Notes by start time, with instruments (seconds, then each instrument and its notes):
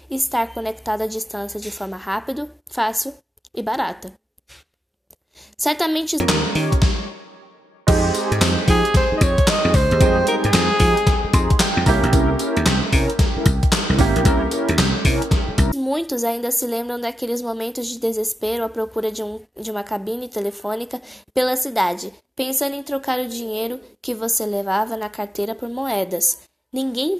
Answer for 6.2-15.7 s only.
Already playing: grand piano A#3 C#4 F4 A#4, alto saxophone A#4
6.28 slap bass D#2, snare, clap, closed hi-hat, cowbell
6.55 slap bass D#3, analog polysynth D#4 G4 C#5, open hi-hat
6.72 kick, closed hi-hat
6.82 kick, snare
7.87 slap bass F2, grand piano G#3 C4 D#4 G4, analog polysynth D#4 G4 G#4, kick, closed hi-hat, crash, tambourine, cowbell
8.15 analog polysynth D#4 G4 G#4, closed hi-hat, tambourine, cowbell
8.32 slap bass G#2, closed hi-hat
8.41 slap bass F2, snare, clap, closed hi-hat, tambourine, cowbell
8.68 slap bass F3, analog polysynth D#4 G4 G#4, alto saxophone G#4, kick, open hi-hat, tambourine
8.85 closed hi-hat
8.94 alto saxophone C5, kick, snare, closed hi-hat, cowbell
9.11 analog polysynth D#4 G4 G#4, muted slap bass stroke
9.17 slap bass F2, alto saxophone D#5, kick, closed hi-hat, tambourine
9.23 alto saxophone C#5
9.38 kick, closed hi-hat
9.47 alto saxophone D#5, snare, clap, closed hi-hat, tambourine, cowbell
9.64 slap bass F2, analog polysynth D#4 G4 G#4
9.74 slap bass C#2, alto saxophone C5, kick, open hi-hat, tambourine
9.91 slap bass D#2, analog polysynth D#4 G4 G#4, closed hi-hat
10.00 slap bass F2, grand piano G3 C4 D#4 G5, analog polysynth D#4 G4 G#4, kick, closed hi-hat, tambourine, cowbell
10.06 grand piano G#3
10.27 analog polysynth D#4 G4 G#4, alto saxophone A#4, closed hi-hat, tambourine, cowbell
10.44 slap bass G#2, alto saxophone G#4, closed hi-hat
10.53 slap bass F2, snare, clap, closed hi-hat, tambourine, cowbell
10.80 slap bass F3, analog polysynth D#4 G4 G#4, kick, open hi-hat, tambourine
10.97 closed hi-hat
11.07 kick, snare, closed hi-hat, cowbell
11.24 muted slap bass stroke
11.33 slap bass F2, analog polysynth D#4 G4 G#4, grand piano C6, kick, closed hi-hat, tambourine
11.50 kick, closed hi-hat
11.59 grand piano G5, snare, clap, closed hi-hat, tambourine, cowbell
11.77 slap bass F2
11.86 slap bass C2, grand piano A#3 C#4 E4 G4, analog polysynth C#4 E4 A#4, kick, open hi-hat, tambourine
12.03 slap bass A#1, closed hi-hat
12.13 slap bass C2, analog polysynth C#4 E4 A#4, kick, closed hi-hat, tambourine, cowbell
12.39 analog polysynth C#4 E4 A#4, closed hi-hat, tambourine, cowbell
12.57 slap bass D#2, closed hi-hat
12.66 slap bass C2, snare, clap, closed hi-hat, tambourine, cowbell
12.92 slap bass C3, analog polysynth C#4 E4 A#4, kick, open hi-hat, tambourine
13.10 closed hi-hat
13.19 kick, snare, closed hi-hat, cowbell
13.36 analog polysynth C#4 E4 A#4, muted slap bass stroke
13.46 slap bass C2, kick, closed hi-hat, tambourine
13.63 kick, closed hi-hat
13.72 snare, clap, closed hi-hat, tambourine, cowbell
13.89 slap bass C2, analog polysynth C#4 E4 A#4
13.98 slap bass G#1, grand piano A#3 C#4 E4 G4, kick, open hi-hat, tambourine
14.16 slap bass A#1, analog polysynth C#4 E4 A#4, closed hi-hat
14.25 slap bass C2, analog polysynth C#4 E4 A#4, kick, closed hi-hat, tambourine, cowbell
14.51 analog polysynth C#4 E4 A#4, closed hi-hat, tambourine, cowbell
14.69 slap bass D#2, closed hi-hat
14.78 slap bass C2, snare, clap, closed hi-hat, tambourine, cowbell
15.05 slap bass C3, analog polysynth C#4 E4 A#4, kick, open hi-hat, tambourine
15.22 closed hi-hat
15.31 kick, snare, closed hi-hat, cowbell
15.48 muted slap bass stroke
15.58 slap bass C2, analog polysynth C#4 E4 A#4, kick, closed hi-hat, tambourine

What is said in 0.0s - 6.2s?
estar conectado à distância de forma rápida, fácil e barata. Certamente